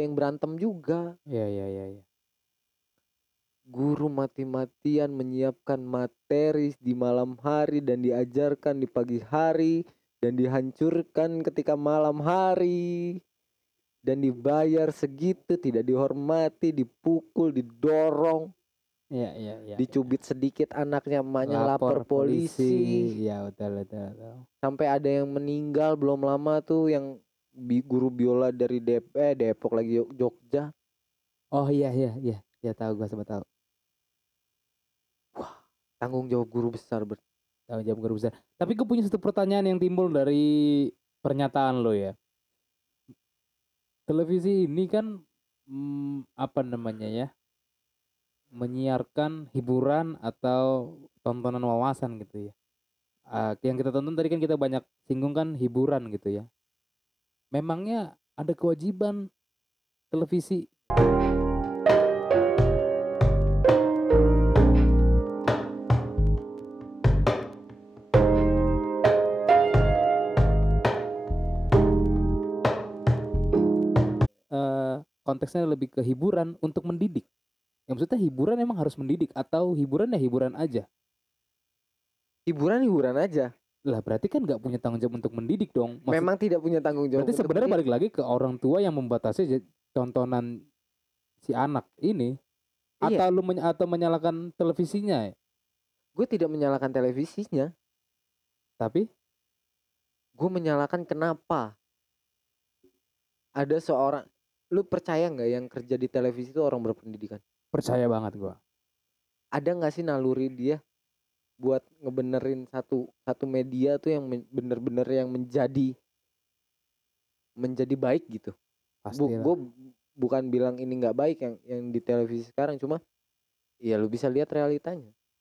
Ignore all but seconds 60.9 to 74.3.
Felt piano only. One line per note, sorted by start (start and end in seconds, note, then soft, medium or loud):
60.90 61.21 G5 soft
60.90 61.21 C6 medium
60.97 61.59 G3 medium
60.97 61.84 C#4 medium
60.97 61.60 F4 medium
60.97 61.83 A#4 medium
61.86 62.30 G4 medium
61.86 62.33 D#5 loud
62.31 63.63 F4 medium
62.31 63.70 C#5 loud
63.64 64.09 D#4 medium
63.64 64.11 C5 medium
64.10 64.57 D4 medium
64.10 65.41 A#4 medium
64.57 65.87 G#3 medium
64.57 65.87 C4 medium
64.57 65.87 D4 medium
68.14 71.69 G#3 medium
68.14 69.01 D#4 medium
68.14 71.69 G4 medium
68.14 69.06 C5 loud
69.04 69.46 G#4 medium
69.04 69.50 D#5 medium
69.49 74.27 G#4 medium
69.49 74.27 F5 loud
71.73 73.51 G#3 medium
71.73 73.52 D#4 medium
71.73 74.27 G4 medium
73.52 73.93 F3 soft
73.52 73.93 G#3 soft
73.52 73.93 D#4 medium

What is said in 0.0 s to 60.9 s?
yang berantem juga ya, ya, ya, ya. Guru mati-matian menyiapkan materi di malam hari dan diajarkan di pagi hari dan dihancurkan ketika malam hari dan dibayar segitu tidak dihormati dipukul didorong Iya iya iya. dicubit sedikit anaknya emaknya lapor, polisi. Iya betul betul. betul. sampai ada yang meninggal belum lama tuh yang bi- guru biola dari Dep eh, Depok lagi Jog- Jogja Oh iya iya iya. Ya tahu gua sempat tahu. Tanggung jawab guru besar ber Tahu jawab guru besar. Tapi gue punya satu pertanyaan yang timbul dari pernyataan lo ya. Televisi ini kan hmm, apa namanya ya? Menyiarkan hiburan atau tontonan wawasan gitu ya. Ah, yang kita tonton tadi kan kita banyak singgung kan hiburan gitu ya. Memangnya ada kewajiban televisi